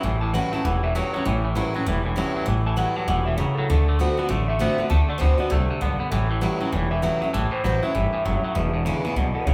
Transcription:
0.03 A1 A2 E3
0.21 A2 E3 A5
0.34 A2 E3 F#3 G3 C#4 E4 F#5
0.52 A2 F#3 C#4 E4 A5, muted upright bass stroke
0.64 E1 E2 A2 E3 F#5
0.83 A2 E3 E5
0.95 A2 E3 F#3 G3 C#4 E4 C#5
1.13 A2 F#3 C#4 E4 C#5, muted upright bass stroke
1.25 A1 A2 E3
1.44 A2 E3
1.55 A2 E3 F#3 G3 C#4 E4
1.74 A2 F#3 C#4 E4, muted upright bass stroke
1.86 E1 E2 A2 E3
2.06 A2 E3
2.16 A2 E3 F#3 G3 C#4 E4
2.36 A2 F#3, muted upright bass stroke
2.46 A1 A2 E3
2.66 A2 E3 A5
2.76 A2 E3 F#3 G3 C#4 E4 F#5
2.95 A2 F#3 A5, muted upright bass stroke
3.07 E1 A2 B2 E3 F#5
3.25 A2 E3 E5
3.37 A2 C#3 F#3 C#5
3.55 A2 F#3 A4, muted upright bass stroke
3.70 D2 D3 A3
3.88 D3 A3
3.99 D3 A3 B3 C4 F#4
4.17 D3 B3 C4 F#4, muted upright bass stroke
4.29 A1 A2 D3 A3
4.48 D3 A3 E5
4.59 D3 A3 B3 C4 F#4
4.78 D3 B3 C4 F#4, muted upright bass stroke
4.90 D2 D3 A3 A5
5.08 D3 A3 D5, muted upright bass stroke
5.18 D2 D3 A3 B3 C4 F#4 C5
5.38 D3 B3 C4 F#4 D5, muted upright bass stroke
5.50 C2 C3 D3 A3
5.69 D3 A3, muted upright bass stroke
5.81 B1 G2 D3 B3
5.99 D3 B3, muted upright bass stroke
6.11 A1 A2 E3
6.30 A2 E3
6.41 A2 E3 F#3 G3 C#4 E4
6.60 A2 F#3 C#4 E4, muted upright bass stroke
6.72 E1 E2 A2 E3
6.91 A2 E3 E5
7.02 A2 E3 F#3 G3 C#4 E4
7.21 A2 F#3 C#4 E4, muted upright bass stroke
7.33 A1 A2 E3 A5
7.51 A2 E3 C5, muted upright bass stroke
7.64 A1 A2 E3 F#3 G3 C#4 E4 C5
7.82 A2 F#3 C#4 E4 E5
7.95 G1 G2 A2 E3
8.13 A2 E3, muted upright bass stroke
8.25 F#1 F#2 A2 F#3
8.44 A2 F#3, muted upright bass stroke
8.55 E1 E2 B2
8.74 E2 B2
8.85 E2 C#3 D3 G#3 B3 E4
9.04 E2 C#3 B3 E4, muted upright bass stroke
9.16 B1 E2 B2
9.34 E2 B2 B4, muted upright bass stroke
9.45 C#2 E2 C#3 C#5

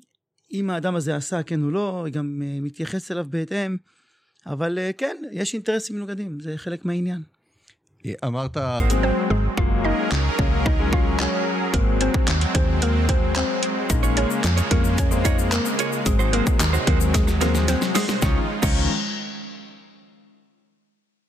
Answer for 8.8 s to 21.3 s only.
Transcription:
Already playing: G#1 F#3 G#3 C4 D#4
8.90 F#3 G#3 C4, muted clean electric guitar stroke, closed hi-hat, shaker
9.03 C4 C5
9.30 G#1 G#3 G#4
9.57 F#1 F#3 G#3 A#3 C#4 F4 G#4 A#4 F5, kick
9.84 D#4 D#5
10.12 C#2, clap
10.38 C#2 F#3 G#3 A#3 C#4 C#5, kick
10.65 D#4 D#5, kick
10.79 F#3 G#3 C#4
10.93 F4 F5, kick
11.19 C#4 C#5, clap
11.73 G#1 F#3 G#3 A#3 C4 A#4, kick, closed hi-hat
12.01 C4 C5, closed hi-hat
12.14 kick
12.28 D#2, clap, closed hi-hat
12.41 closed hi-hat
12.55 D#2 F#3 G#3 C4 C5, kick, closed hi-hat
12.82 A#3 A#4, closed hi-hat
13.09 F#3 G#3 C4 C5, kick, closed hi-hat
13.36 C4 C5, clap, closed hi-hat
13.63 closed hi-hat
13.90 A#1 C#3 G#3 A#3 C#4 D#4 D#5, muted clean electric guitar stroke, kick, closed hi-hat, shaker
14.03 F4 G#4 C#5, shaker
14.16 C#4 F4 G#4 C#5, closed hi-hat
14.30 muted clean electric guitar stroke, shaker
14.44 F2, muted clean electric guitar stroke, clap, closed hi-hat, shaker
14.57 F4 G#4 C#5, closed hi-hat, shaker
14.70 F2 G#3 A#3 C#4 F4 G#4 A#4 C#5, kick, closed hi-hat
14.84 muted clean electric guitar stroke, shaker
14.98 C#4 C#5, kick, closed hi-hat, shaker
15.11 G#3 A#3 C4, muted clean electric guitar stroke, shaker
15.25 D#4 F4 G#4 C#5 D#5, kick, closed hi-hat, shaker
15.38 muted clean electric guitar stroke, shaker
15.52 A#3 A#4, clap, closed hi-hat, shaker
15.65 muted clean electric guitar stroke, shaker
15.79 F4 G#4 C#5, closed hi-hat, shaker
15.92 muted clean electric guitar stroke, shaker
16.06 G#1 C3 F#3 G#3 C4 G#4, muted clean electric guitar stroke, kick, closed hi-hat, shaker
16.19 D#4 F#4 C5, shaker
16.33 A#3 D#4 F#4 A#4 C5, closed hi-hat
16.46 muted clean electric guitar stroke, kick, shaker
16.60 D#2, muted clean electric guitar stroke, clap, closed hi-hat, shaker
16.73 D#4 F#4 C5, shaker
16.87 D#2 F#3 G#3 A#3 C4 D#4 F#4 A#4 C5, kick, closed hi-hat
17.00 muted clean electric guitar stroke, shaker
17.14 G#3 G#4, kick, snare, closed hi-hat, shaker
17.27 muted clean electric guitar stroke, snare, shaker
17.41 F#3 G#3 A#3 C4 D#4 F#4 A#4 C5, snare, closed hi-hat, shaker
17.54 muted clean electric guitar stroke, snare, shaker
17.68 C4 C5, muted clean electric guitar stroke, snare, closed hi-hat, shaker
17.81 muted clean electric guitar stroke, snare, shaker
17.95 G#3 D#4 F#4 G#4 C5, snare, open hi-hat, shaker
18.08 D#4 F#4 C5, snare, shaker
18.22 C#2 C#3 D#3 F3 G#3 C#4 D#4 F4 C#5, kick, snare, shaker
18.62 C#2 D#3 F3 G#3 C#4 D#4 F4 C#5, kick, crash, shaker

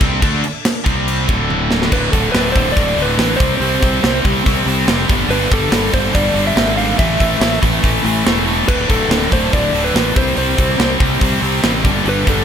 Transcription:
Already playing: D4 A4 E5
0.00 C2 C3 G3 C4, kick, crash
0.21 D2 D3 A3 D4, kick, crash
0.44 crash
0.65 snare, crash
0.83 C2 C3 G3 C4 G4 D5, kick, crash
1.08 crash
1.26 D1 D2 A2 D3 D4 A4 E5, kick, crash
1.50 high tom
1.71 snare
1.82 snare
1.91 D1 D2 A2 D3 D4 A4 B4 E5, kick, crash
2.12 D1 D2 A2 D3 A4, kick, open hi-hat
2.32 D1 D2 A2 D3 B4, snare, open hi-hat
2.52 D1 D2 A2 D3 C5, kick, open hi-hat
2.72 D2 A2 D5
2.76 D1 D3, kick, open hi-hat
2.96 D1 D2 A2 D3, open hi-hat
3.02 B4
3.17 A1 D2 A2 D3, snare, open hi-hat
3.36 C2 C3 G3 C4 G4 C5 D5, kick, open hi-hat
3.57 C2 C3 G3 C4 C5
3.62 open hi-hat
3.80 C2 C3 G3 C4, kick, open hi-hat
4.02 C2 C3 G3 C4, snare, open hi-hat
4.23 C2 C3 G3 C4, kick, open hi-hat
4.45 C2 C3 G3 C4, kick, open hi-hat
4.65 C2 C3 G3 C4, open hi-hat
4.86 F1 C3 G3 C4, snare, open hi-hat
5.08 G1 G2 D3 G3 D4 A4, kick, open hi-hat
5.28 G1 G2 D3 G3 B4, open hi-hat
5.50 G1 G2 D3 G3 A4, kick, open hi-hat
5.71 G1 G2 D3 G3, snare, open hi-hat
5.92 G1 G2 D3 G3 C5, kick, open hi-hat
6.13 G1 G2 D3 G3 D5, kick, open hi-hat
6.34 G1 G2 D3 G3, open hi-hat
6.47 E5
6.55 G#1 G2 D3 G3, snare, open hi-hat
6.76 G2 D3 G3 F5, open hi-hat
6.97 A1 A2 E3 A3 E4 B4 E5, kick, open hi-hat
7.18 A1 A2 E3 A3, kick, open hi-hat
7.39 A1 A2 E3 A3, snare, open hi-hat
7.53 snare
7.60 A1 A2 E3 A3, kick, open hi-hat
7.82 A1 A2 E3 A3, kick, open hi-hat
8.04 A1 A2 E3 A3, open hi-hat
8.25 E1 A2 E3 A3, snare, open hi-hat
8.46 A2 E3 A3, open hi-hat
8.67 D1 D2 A2 D3 D4 A4 B4 E5, kick, crash
8.89 D1 D2 A2 D3 A4, kick, open hi-hat
9.08 D1 D2 A2 D3, snare, open hi-hat
9.22 snare
9.30 D1 D2 A2 D3 C5, kick, open hi-hat
9.52 D1 D2 A2 D3 D5, kick, open hi-hat
9.72 D1 D2 A2 D3, open hi-hat
9.84 B4
9.93 A1 D2 A2 D3, snare, open hi-hat
10.14 C2 C3 G3 C4 G4 C5 D5, kick, open hi-hat
10.35 C2 C3 G3 C4 C5, open hi-hat
10.56 C2 C3 G3 C4, kick, open hi-hat
10.78 C2 C3 G3 C4, snare, open hi-hat
10.99 C2 C3 G3 C4, kick, open hi-hat
11.20 C2 C3 G3 C4, kick, open hi-hat
11.42 C2 C3 G3 C4, open hi-hat
11.62 A1 C3 G3 C4, snare, open hi-hat
11.82 G1 G2 D3 G3 D4 A4, kick, open hi-hat
12.04 G1 G2 D3 G3, open hi-hat
12.09 B4
12.25 G1 G2 D3 G3, kick, open hi-hat
12.30 A4

